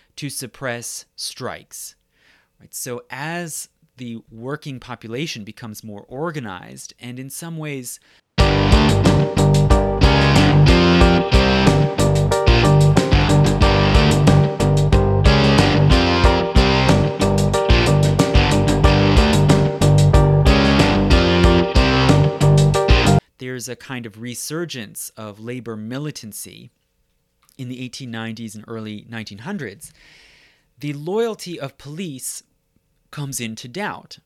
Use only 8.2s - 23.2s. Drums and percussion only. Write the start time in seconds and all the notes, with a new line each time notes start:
8.40 kick, closed hi-hat
8.72 kick, closed hi-hat
8.89 closed hi-hat
9.05 snare, closed hi-hat
9.38 closed hi-hat
9.54 closed hi-hat
9.71 kick, closed hi-hat
10.03 kick, closed hi-hat
10.20 snare
10.36 snare, closed hi-hat
10.68 kick, closed hi-hat
11.01 kick, closed hi-hat
11.34 kick, closed hi-hat
11.67 snare, closed hi-hat
11.99 closed hi-hat
12.15 closed hi-hat
12.32 closed hi-hat
12.48 kick
12.65 closed hi-hat
12.81 closed hi-hat
12.97 snare, closed hi-hat
13.13 kick
13.29 closed hi-hat
13.46 closed hi-hat
13.62 kick, closed hi-hat
13.95 kick, closed hi-hat
14.11 closed hi-hat
14.27 snare, closed hi-hat
14.60 closed hi-hat
14.77 closed hi-hat
14.93 kick, closed hi-hat
15.26 kick, closed hi-hat
15.43 snare
15.58 snare, closed hi-hat
15.91 kick, closed hi-hat
16.24 kick, closed hi-hat
16.56 kick, closed hi-hat
16.89 snare, closed hi-hat
17.21 closed hi-hat
17.38 closed hi-hat
17.54 closed hi-hat
17.70 kick
17.86 closed hi-hat
18.03 snare, closed hi-hat
18.19 snare, closed hi-hat
18.35 kick
18.51 closed hi-hat
18.68 closed hi-hat
18.84 kick, closed hi-hat
19.17 kick, closed hi-hat
19.33 closed hi-hat
19.49 snare, closed hi-hat
19.82 closed hi-hat
19.98 closed hi-hat
20.14 kick, closed hi-hat
20.47 kick, closed hi-hat
20.64 snare
20.79 snare, closed hi-hat
21.11 kick, closed hi-hat
21.44 kick, closed hi-hat
21.76 kick, closed hi-hat
22.09 snare, closed hi-hat
22.41 closed hi-hat
22.58 closed hi-hat
22.74 closed hi-hat
22.90 kick
23.06 closed hi-hat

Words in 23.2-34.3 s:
there's a kind of resurgence of labor militancy in the 1890s and early 1900s. The loyalty of police comes into doubt.